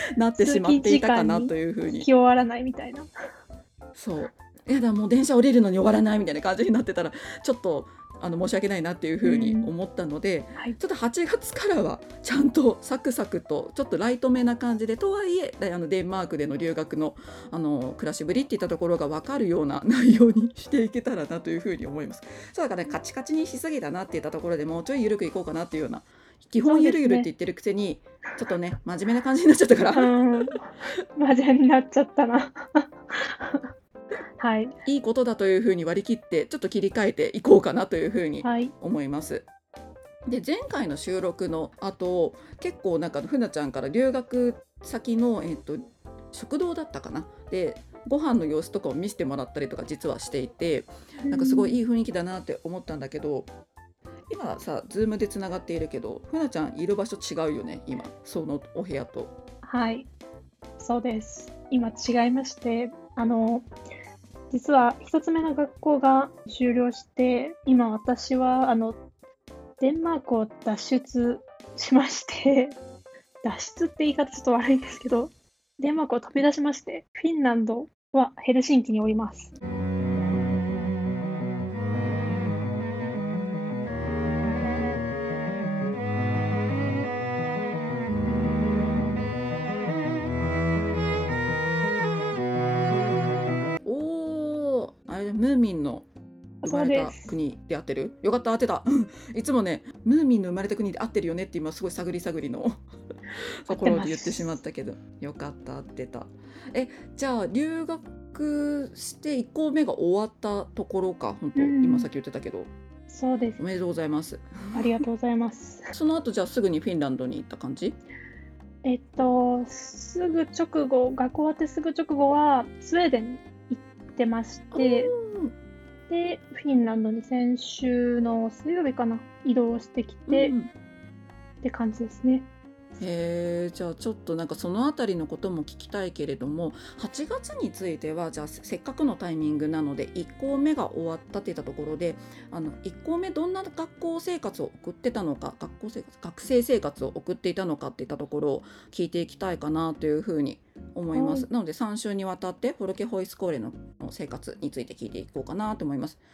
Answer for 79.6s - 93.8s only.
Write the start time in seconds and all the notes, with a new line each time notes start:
Already playing: B4
79.61 D#2 F#2 F#3
79.80 F#2
79.99 B2
80.16 D#3
80.33 B2
80.51 F#2
80.69 D#2
80.86 F#2
81.05 B2
81.22 D#3
81.40 B2
81.59 F#2
81.74 G#2 A#3 B4
81.94 B2
82.12 D#3
82.28 F#3
82.46 D#3 G#3
82.64 B2
82.80 G#2 A#3
82.99 B2
83.15 D#3 G#3
83.33 F#3
83.49 D#3 G#3
83.72 B2
83.86 D#2 A#2 A#3 C#5
84.07 C#3
84.25 D#3
84.43 G3
84.55 B3
84.61 D#3
84.77 C#3
84.92 A#2 A#3
85.11 C#3
85.29 D#3
85.47 G3
85.61 D#3 G3
85.81 C#3
85.97 G#2 B3 B4
86.17 B2
86.34 D#3
86.52 G#3
86.69 D#3 C#4
86.86 B2
87.04 G#2 B3
87.20 B2
87.38 D#3
87.56 G#3
87.72 D#3 A#3
87.90 B2
88.07 D#2 G#2 G#3
88.25 B2
88.43 D#3
88.62 G#3
88.79 D#3
88.96 B2
89.15 G#2 B3
89.32 B2
89.50 D#3
89.68 G#3
89.86 D#3 D#4
90.04 B2
90.20 E2 B2 B4
90.27 E4
90.41 D#3
90.58 E3
90.76 G#3
90.94 E3 G#4
91.11 D#3
91.29 B2 A#4
91.47 D#3
91.65 E3
91.82 G#3
91.99 E3
92.04 G#4
92.18 D#3
92.36 B2 F#4
92.54 D#3
92.73 E3
92.90 G#3
93.10 E3
93.28 D#3
93.46 B2 E4
93.65 D#3